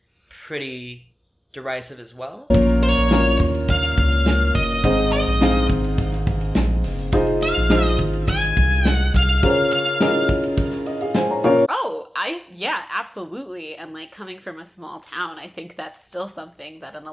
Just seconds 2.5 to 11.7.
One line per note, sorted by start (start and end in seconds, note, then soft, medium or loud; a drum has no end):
2.50 2.93 A#1 loud
2.50 3.08 A#2 medium
2.50 3.06 A#3 loud
2.50 3.06 C#4 loud
2.50 3.06 F4 loud
2.50 3.06 A#4 loud
2.50 3.06 C#5 loud
2.54 kick loud
2.54 ride medium
2.69 ride soft
2.83 3.36 C#5 loud
2.83 ride medium
2.97 3.38 A#1 medium
2.97 ride soft
3.11 4.19 A#3 medium
3.11 4.19 C#4 medium
3.11 4.19 F4 medium
3.11 4.19 A#4 medium
3.11 4.19 C#5 medium
3.11 snare loud
3.11 ride medium
3.39 3.94 D#2 medium
3.39 kick loud
3.39 ride medium
3.55 ride medium
3.68 4.52 F5 loud
3.68 kick loud
3.68 ride medium
3.83 snare soft
3.97 4.51 C#2 medium
3.97 kick loud
3.97 ride medium
4.12 ride medium
4.26 snare loud
4.26 ride medium
4.41 ride soft
4.55 4.82 F#1 loud
4.55 5.11 D#5 loud
4.55 kick loud
4.55 ride medium
4.71 ride soft
4.84 5.24 G#1 loud
4.84 5.66 G#2 medium
4.84 5.37 C4 medium
4.84 5.37 D#4 medium
4.84 5.38 G#4 medium
4.84 5.38 C5 medium
4.84 5.38 D#5 medium
4.84 kick loud
4.84 ride medium
4.99 ride soft
5.13 5.66 D#5 medium
5.13 ride medium
5.27 5.67 A#1 medium
5.27 ride soft
5.41 6.48 C4 medium
5.41 6.48 D#4 medium
5.41 6.48 G#4 medium
5.41 6.49 C5 medium
5.41 6.49 F5 medium
5.41 snare loud
5.41 ride medium
5.69 6.52 G#1 loud
5.69 kick loud
5.69 ride medium
5.84 ride medium
5.98 kick loud
5.98 ride medium
6.12 snare soft
6.12 ride soft
6.27 kick loud
6.27 ride medium
6.41 ride medium
6.55 6.83 A#1 loud
6.55 snare loud
6.55 ride medium
6.84 7.12 F#1 loud
6.84 open hi-hat medium
6.84 ride medium
6.99 ride soft
7.12 7.53 F1 loud
7.12 7.67 D#4 medium
7.12 7.67 F4 medium
7.12 7.67 G#4 medium
7.12 7.67 C5 medium
7.12 7.67 D#5 loud
7.12 kick loud
7.12 hi-hat pedal medium
7.12 ride medium
7.27 ride soft
7.41 7.84 F5 loud
7.41 ride medium
7.55 7.97 A#1 loud
7.55 ride soft
7.70 8.77 D#4 medium
7.70 8.77 F4 medium
7.70 8.78 G#4 medium
7.70 8.78 C5 medium
7.70 8.78 D#5 medium
7.70 snare loud
7.70 ride medium
7.84 7.96 D#5 loud
7.84 ride soft
7.99 8.53 G#1 medium
7.99 kick loud
7.99 ride medium
8.13 ride medium
8.27 8.88 G#5 loud
8.27 kick loud
8.27 ride medium
8.42 snare soft
8.42 ride soft
8.57 9.10 C2 medium
8.57 kick loud
8.57 ride medium
8.71 ride medium
8.85 9.11 F#5 loud
8.85 snare loud
8.85 ride medium
9.00 ride soft
9.14 9.41 C2 loud
9.14 9.71 F5 loud
9.14 kick loud
9.14 ride medium
9.30 ride soft
9.43 10.25 C#3 medium
9.43 9.97 C#4 medium
9.43 9.96 F4 medium
9.43 9.97 G#4 medium
9.43 9.97 A#4 medium
9.43 9.50 C5 medium
9.43 kick loud
9.43 ride medium
9.50 10.00 C#5 medium
9.72 10.26 F5 medium
9.72 ride medium
9.87 ride soft
10.00 11.08 C#4 medium
10.00 10.07 E4 medium
10.00 10.87 G#4 medium
10.00 10.87 A#4 medium
10.00 10.85 D#5 medium
10.00 snare loud
10.00 ride medium
10.08 11.11 F4 medium
10.29 kick loud
10.29 ride medium
10.43 ride medium
10.57 kick loud
10.57 ride medium
10.71 snare soft
10.71 ride soft
10.86 11.00 D#5 medium
10.86 ride medium
11.01 11.15 G#4 medium
11.01 11.15 F5 medium
11.01 ride medium
11.14 11.29 C5 medium
11.14 11.29 G#5 medium
11.14 snare loud
11.14 ride medium
11.31 11.44 C#5 medium
11.31 11.57 A#5 medium
11.44 11.67 A#2 medium
11.44 11.67 A#3 loud
11.44 11.67 C#4 loud
11.44 11.67 F4 medium
11.44 11.67 A#4 medium
11.44 11.67 C#5 loud
11.44 ride medium
11.58 ride soft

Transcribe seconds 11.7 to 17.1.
Oh, I yeah, absolutely. And like coming from a small town, I think that's still something that in a